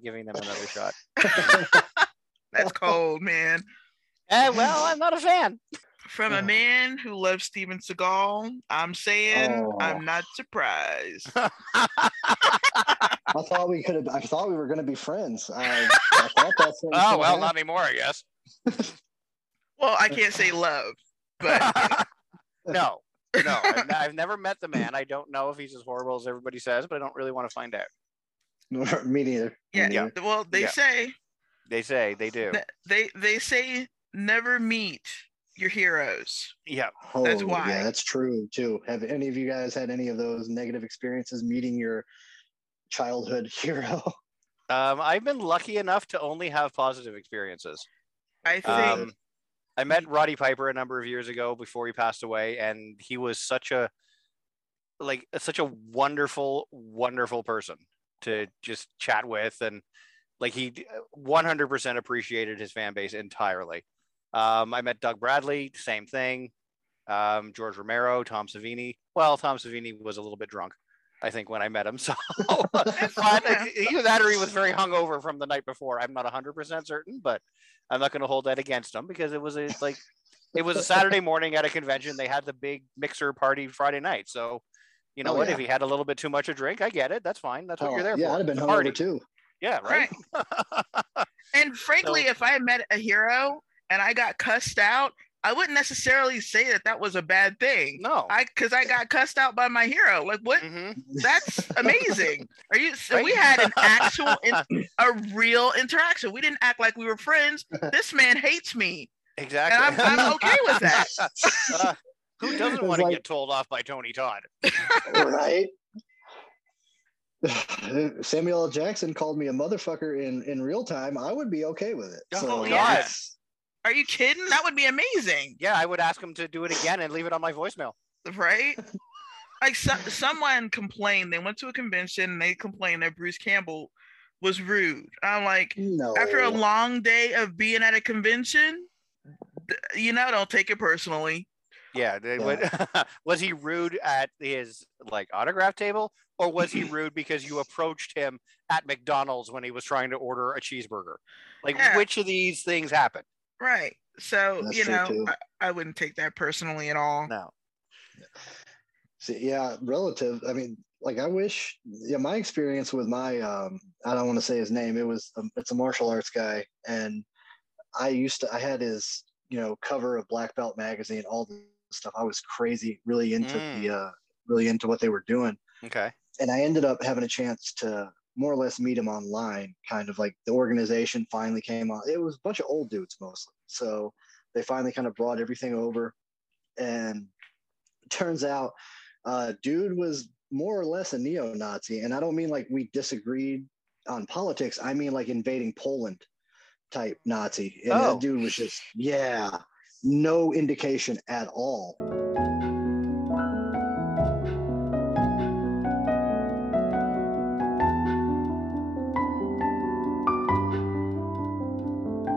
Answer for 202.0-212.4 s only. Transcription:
Already playing: F#2 E3 G#3 A3 B3 F#4 C#5 D#5 E5
202.11 F#4 C#5
202.36 E2 G#5
202.63 F#4
202.85 B3
203.09 C#4
203.30 B3 E5 B5
203.37 E6 F#6
203.52 A3
203.74 B3 F#5
203.97 E3
204.17 C#2 E5
204.42 F#4
204.68 B3
204.93 C#4 D#5
205.16 B1 G#5
205.39 F#4
205.63 B3
205.85 C#4 F#5
206.07 B3 D#5
206.30 A3
206.50 B3
206.73 F#3 E5
206.93 B3 F#5
207.16 F#4
207.37 B3
207.60 F#4 G#5
207.80 E2 A5
208.05 F#4
208.28 D4
208.49 E4
208.74 D4
208.96 C4
209.16 D4 B5
209.40 G3
209.61 D4 A5
209.83 F#4
210.05 D4
210.27 F#4 D6
210.49 G2 B5
210.73 G4
210.94 D4
211.16 E4
211.39 D4
211.60 C4
211.84 D4
212.06 A3
212.27 D4 G5

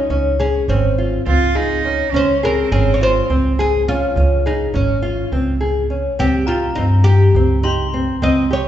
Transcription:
Already playing: D#4
0.10 C#2 C#4
0.39 C#4 G#4
0.68 G#1 C4 C#4
0.98 F4
1.26 C#2 C4 F4
1.55 D#4 G#4
1.84 C#4
2.12 C#2 C#4
2.16 C5
2.43 C4 G#4 A#4
2.72 G#1 C#4 G#4
2.94 C#5
3.01 F4 C5
3.30 C#2 C4
3.59 G#4
3.88 C#4 F4
4.16 C#2 C#4
4.46 D#4 G#4
4.74 G#1 C#4
5.02 F4
5.32 C#2 C4
5.61 G#4
5.90 C#4
6.19 C#2 C4 G4
6.47 F4 G4 A#5
6.75 G2 C4 D#4
7.04 G4
7.34 C#2 C4
7.63 D#4 G4 C6
7.94 C4
8.22 C#2 C4 D#5
8.51 G4 C#5

